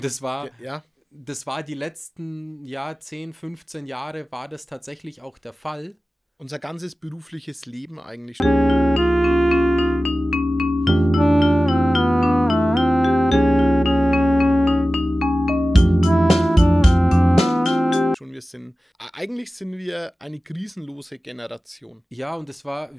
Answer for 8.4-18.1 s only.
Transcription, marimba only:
8.42 8.60 G#4 medium
8.70 8.87 F4 medium
8.96 9.14 D#4 medium
9.24 9.42 C#4 medium
9.51 9.69 C#4 medium
9.78 9.96 D#4 medium
10.05 10.23 D#4 medium
10.33 10.50 C#4 medium
10.60 10.77 C#4 medium
10.87 11.05 F4 medium
11.14 11.32 E4 medium
11.42 11.59 F4 medium
11.68 11.86 E4 medium
11.95 12.13 F4 medium
12.23 12.40 D4 medium
12.50 12.67 E4 medium
12.77 12.94 F4 medium
13.04 13.22 G4 medium
13.32 13.49 G#4 medium
13.59 13.76 F4 medium
13.86 14.03 D#4 medium
14.13 14.31 C#4 medium
14.40 14.58 C#4 medium
14.67 14.85 D#4 medium
14.94 15.12 D#4 medium
15.22 15.39 C#4 medium
15.48 15.66 C#4 medium
15.76 15.93 F4 medium
16.03 16.20 E4 medium
16.31 16.48 F4 medium
16.57 16.75 E4 medium
16.84 17.01 F4 medium
17.11 17.29 D4 medium
17.39 17.56 E4 medium
17.66 17.83 F4 medium
17.92 18.10 G4 medium

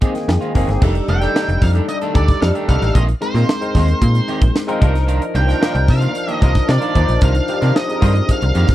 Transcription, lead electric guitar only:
1.10 1.64 G5 loud
1.62 1.69 F5 medium
1.89 1.96 D#5 loud
2.16 2.41 D5 medium
2.42 2.49 F5 loud
2.69 2.94 F5 loud
2.95 3.02 D#5 loud
3.22 4.78 C5 medium
5.36 5.91 G5 loud
5.89 6.32 F5 loud
6.32 6.43 D#5 loud
6.43 6.69 D#5 medium
6.69 7.19 D5 loud
7.23 7.76 F5 loud
7.76 8.31 D#5 medium
8.31 8.74 F5 loud

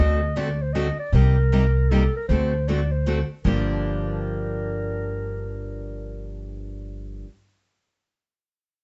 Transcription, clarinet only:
0.00 0.38 D#5 loud
0.37 0.64 D5 medium
0.62 0.75 C5 medium
0.73 0.98 D#5 medium
0.99 1.16 D5 medium
1.15 1.91 A#4 loud
1.90 2.14 A4 medium
2.16 2.28 A#4 medium
2.28 2.69 C5 medium
2.68 2.93 D5 medium
2.91 3.30 C5 medium
3.45 6.52 A#4 medium

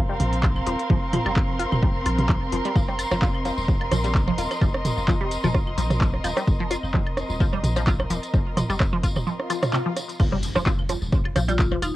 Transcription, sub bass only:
0.00 0.11 D#1 medium
0.09 0.16 F1 loud
0.20 0.61 A#1 medium
0.66 0.75 D#1 medium
0.89 1.19 F1 loud
1.25 1.65 F1 medium
1.72 1.97 D#1 medium
1.95 2.02 F1 loud
2.06 2.28 A#1 medium
2.29 2.37 A#1 loud
2.52 2.61 F1 medium
2.75 3.05 F1 loud
3.11 3.51 F1 medium
3.58 3.83 D#1 medium
3.81 3.88 F1 loud
3.92 4.33 A#1 medium
4.38 4.47 D#1 medium
4.61 4.91 F1 loud
4.97 5.37 F1 medium
5.44 5.69 D#1 medium
5.67 5.74 F1 loud
5.78 6.19 A#1 medium
6.24 6.33 D#1 medium
6.48 6.77 F1 loud
6.84 7.23 F1 medium
7.30 7.55 D#1 medium
7.53 7.60 F1 loud
7.64 8.05 A#1 medium
8.10 8.19 D#1 medium
8.34 8.63 F1 loud
8.69 9.09 F1 medium
9.16 9.27 D#1 medium
10.20 10.49 F1 loud
10.56 10.95 F1 medium
11.02 11.27 D#1 medium
11.25 11.32 F1 loud
11.36 11.77 A#1 medium
11.82 11.91 D#1 medium

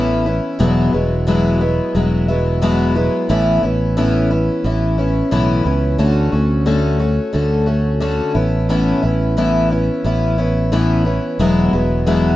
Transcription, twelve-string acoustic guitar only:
0.00 0.26 A2 medium
0.00 0.26 E3 loud
0.00 0.27 B3 loud
0.00 0.26 C#4 medium
0.00 0.25 E4 loud
0.26 0.59 B3 soft
0.26 0.60 C#4 medium
0.26 0.59 E4 medium
0.59 0.93 E2 medium
0.59 0.94 B2 medium
0.59 0.94 F#3 medium
0.59 0.93 G#3 medium
0.59 0.92 B3 medium
0.59 0.91 E4 medium
0.93 1.26 F#3 soft
0.93 1.27 G#3 medium
0.93 1.27 B3 soft
0.93 1.27 E4 medium
1.27 1.61 E2 medium
1.27 1.61 B2 medium
1.27 1.61 F#3 medium
1.27 1.61 G#3 medium
1.27 1.60 B3 medium
1.27 1.59 E4 medium
1.61 1.94 F#3 soft
1.61 1.94 G#3 soft
1.61 1.95 B3 medium
1.61 1.95 E4 medium
1.95 2.29 F#3 medium
1.95 2.28 G#3 medium
1.95 2.28 B3 medium
1.95 2.27 E4 medium
2.28 2.61 F#3 soft
2.28 2.61 G#3 medium
2.28 2.62 B3 medium
2.28 2.62 E4 medium
2.62 2.96 E2 medium
2.62 2.96 B2 medium
2.62 2.96 F#3 loud
2.62 2.95 G#3 loud
2.62 2.95 B3 loud
2.62 2.94 E4 loud
2.95 3.29 F#3 soft
2.95 3.29 G#3 medium
2.95 3.29 B3 medium
2.95 3.29 E4 medium
3.29 3.63 A2 medium
3.29 3.63 E3 medium
3.29 3.64 B3 medium
3.29 3.63 C#4 medium
3.29 3.62 E4 medium
3.63 3.96 B3 soft
3.63 3.97 C#4 soft
3.63 3.97 E4 medium
3.97 4.31 A2 medium
3.97 4.31 E3 medium
3.97 4.31 B3 medium
3.97 4.30 C#4 medium
3.97 4.30 E4 medium
4.31 4.64 B3 soft
4.31 4.65 C#4 medium
4.31 4.65 E4 medium
4.64 4.98 E3 medium
4.64 4.99 B3 medium
4.64 4.98 C#4 medium
4.64 4.97 E4 medium
4.98 5.31 B3 soft
4.98 5.31 C#4 medium
4.98 5.31 E4 medium
5.31 5.65 A2 medium
5.31 5.66 E3 medium
5.31 5.65 B3 medium
5.31 5.65 C#4 loud
5.31 5.63 E4 loud
5.65 5.99 B3 soft
5.65 5.98 C#4 medium
5.65 5.99 E4 medium
5.98 6.33 D3 medium
5.98 6.33 A3 medium
5.98 6.32 C#4 medium
5.98 6.31 F#4 medium
6.32 6.65 A3 soft
6.32 6.66 C#4 soft
6.32 6.66 F#4 medium
6.66 7.00 D3 medium
6.66 7.00 A3 medium
6.66 6.99 C#4 medium
6.66 6.98 F#4 medium
6.99 7.32 A3 soft
6.99 7.33 C#4 medium
6.99 7.33 F#4 medium
7.33 7.67 D3 medium
7.33 7.67 A3 medium
7.33 7.66 C#4 medium
7.33 7.65 F#4 medium
7.66 8.00 A3 soft
7.66 8.00 C#4 medium
7.66 8.01 F#4 medium
8.00 8.35 D3 medium
8.00 8.35 A3 medium
8.00 8.34 C#4 medium
8.00 8.34 F#4 medium
8.34 8.69 B3 soft
8.34 8.69 C#4 soft
8.34 8.69 E4 medium
8.69 9.03 A2 medium
8.69 9.03 E3 medium
8.69 9.04 B3 medium
8.69 9.03 C#4 medium
8.69 9.01 E4 loud
9.03 9.37 B3 soft
9.03 9.37 C#4 soft
9.03 9.37 E4 medium
9.37 9.71 A2 medium
9.37 9.71 E3 medium
9.37 9.71 B3 medium
9.37 9.70 C#4 medium
9.37 9.69 E4 loud
9.70 10.04 B3 medium
9.70 10.04 C#4 medium
9.70 10.04 E4 medium
10.04 10.38 E3 medium
10.04 10.39 B3 medium
10.04 10.38 C#4 medium
10.04 10.37 E4 medium
10.38 10.72 B3 soft
10.38 10.72 C#4 medium
10.38 10.72 E4 medium
10.72 11.06 A2 medium
10.72 11.06 E3 medium
10.72 11.06 B3 loud
10.72 11.05 C#4 loud
10.72 11.04 E4 loud
11.05 11.39 B3 medium
11.05 11.40 C#4 medium
11.05 11.39 E4 medium
11.39 11.73 E2 medium
11.39 11.73 B2 medium
11.39 11.74 F#3 medium
11.39 11.73 G#3 medium
11.39 11.72 B3 loud
11.39 11.72 E4 loud
11.73 12.06 F#3 soft
11.73 12.06 G#3 soft
11.73 12.06 B3 medium
11.73 12.07 E4 medium
12.06 12.36 E2 medium
12.06 12.36 B2 medium
12.06 12.36 F#3 medium
12.06 12.36 G#3 loud
12.06 12.36 B3 loud
12.06 12.36 E4 medium

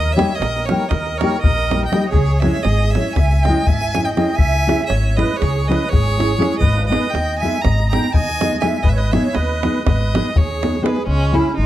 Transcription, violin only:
0.00 0.14 D#5 loud
0.12 0.37 E5 loud
0.35 0.67 D#5 medium
0.65 0.90 C#5 medium
0.89 1.19 D#5 medium
1.17 1.41 C#5 medium
1.41 1.85 D#5 loud
1.86 2.08 G5 medium
2.09 2.41 C#5 medium
2.40 2.65 E5 medium
2.63 2.92 D#5 medium
2.91 3.14 E5 medium
3.13 3.45 G#5 medium
3.43 3.68 G5 medium
3.66 4.06 G#5 loud
4.05 4.13 G5 medium
4.13 4.37 G5 medium
4.35 4.86 G#5 loud
4.86 5.18 E5 medium
5.16 5.38 D#5 medium
5.37 5.69 C#5 medium
5.68 5.91 D#5 medium
5.89 6.58 C#5 loud
6.58 6.86 D#5 loud
6.87 7.12 D#5 medium
7.10 7.38 G5 medium
7.39 7.63 G#5 medium
7.62 7.89 A#5 medium
7.89 8.09 A#5 medium
8.09 8.14 A#5 medium
8.13 8.60 G#5 loud
8.60 8.84 G#5 medium
8.83 8.91 D#5 medium
8.89 8.99 E5 medium
8.98 9.13 D#5 medium
9.12 9.36 E5 medium
9.34 9.86 D#5 medium
9.87 10.39 D#5 medium
10.38 10.86 C#5 medium
10.84 11.06 B4 medium
11.06 11.35 C#4 loud
11.34 11.56 E4 medium
11.57 11.65 D#4 medium

